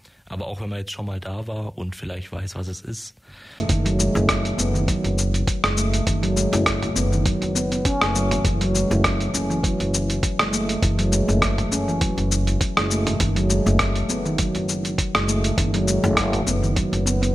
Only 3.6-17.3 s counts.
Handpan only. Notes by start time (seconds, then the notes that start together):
3.69 D#3
3.85 F#3
3.99 G#3
4.15 A3
4.58 B3
4.74 D#3
4.88 F#3
5.64 G#3
5.77 A3
6.07 D#3
6.23 F#3
6.36 G#3
6.53 A3
6.96 B3
7.12 D#3
7.26 F#3
7.55 B3
7.72 B3
7.85 C#4
8.02 A3
8.16 F#3
8.45 E3
8.61 F#3
8.75 G#3
8.91 A3
9.34 C#4
9.50 E3
9.63 F#3
10.39 G#3
10.53 A3
10.83 E3
10.99 F#3
11.12 G#3
11.28 A3
11.72 C#4
11.88 E3
12.01 F#3
12.77 G#3
12.90 A3
13.20 D#3
13.36 F#3
13.50 G#3
13.66 A3
14.09 B3
14.26 D#3
14.39 F#3
15.15 G#3
15.28 A3
15.58 D#3
15.74 F#3
15.88 G#3
16.04 A3
16.47 B3
16.63 D#3
16.76 F#3
17.06 B3
17.22 B3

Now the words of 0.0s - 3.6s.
Aber auch wenn man jetzt schon mal da war und vielleicht weiß, was es ist,